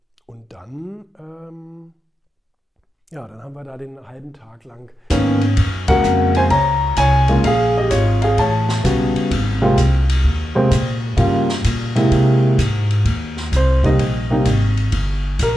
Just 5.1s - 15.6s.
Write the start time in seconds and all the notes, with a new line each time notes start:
5.10 G#2 D#3 A#3 B3 C#4, kick, hi-hat pedal, ride
5.41 ride
5.57 F#2, kick, ride
5.88 C#3 G#3 A#3 F#4 A#4 F#5, kick, ride
6.04 F2, hi-hat pedal
6.35 C5 G#5, ride
6.50 C#2 C#5 A#5, kick, ride
6.97 C2 C#5 G#5, kick, hi-hat pedal, ride
7.28 C#3 G#3 A#3 F4, ride
7.44 A#1 G#4 F5, kick, ride
7.77 G4 D#5
7.90 G#1 F4 C#5, kick, hi-hat pedal, ride
8.22 G#4 F5, ride
8.37 A1 C#5 A5, kick, ride
8.69 snare
8.84 B1 C#3 G3 B3 F#4, kick, hi-hat pedal, ride
9.16 muted upright bass stroke, ride
9.31 G#1, kick, ride
9.62 C3 G#3 A#3 F4
9.77 C2, kick, hi-hat pedal, ride
10.09 ride
10.24 D#2, kick
10.55 C3 G#3 A#3 C4
10.71 A#2, kick, hi-hat pedal, ride
11.17 G2 C#3 G3 A#3 F4, kick, ride
11.49 snare
11.64 A#2, kick, hi-hat pedal, ride
11.95 C3 G#3 A#3 E4, ride
12.11 C3, kick, ride
12.58 G#2, kick, hi-hat pedal, ride
12.91 ride
13.05 D#2, kick, ride
13.37 snare
13.52 C2, kick, hi-hat pedal, ride
13.56 C5
13.83 C3 G3 A#3 D#4 D#5, kick, ride
13.98 A#1, kick, ride
14.30 C3 G3 A#3 D#4
14.45 G#1, kick, hi-hat pedal, ride
14.77 ride
14.92 G1, kick, ride
15.39 A#1 A#4, kick, hi-hat pedal, ride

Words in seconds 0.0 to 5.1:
und dann ähm, ja, dann haben wir da den halben Tag lang